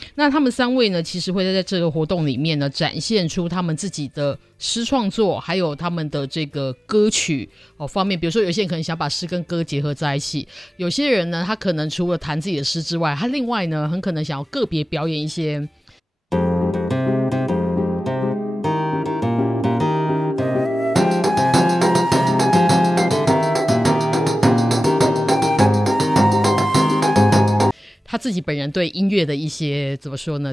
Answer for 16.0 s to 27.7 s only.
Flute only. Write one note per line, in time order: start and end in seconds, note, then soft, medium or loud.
20.37 20.67 D#5 medium
20.66 20.97 E5 medium
20.95 21.23 G5 medium
21.24 21.78 G#5 medium
21.81 22.41 A#5 loud
22.40 22.99 G#5 loud
22.98 23.10 F5 medium
23.11 24.24 E5 medium
25.02 25.08 D#5 medium
25.29 25.56 G5 medium
25.59 25.66 G#5 medium
25.88 26.46 A#5 loud
26.45 27.02 C6 loud
27.03 27.57 G#5 medium
27.60 27.71 A#5 loud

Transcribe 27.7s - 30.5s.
他自己本人对音乐的一些怎么说呢？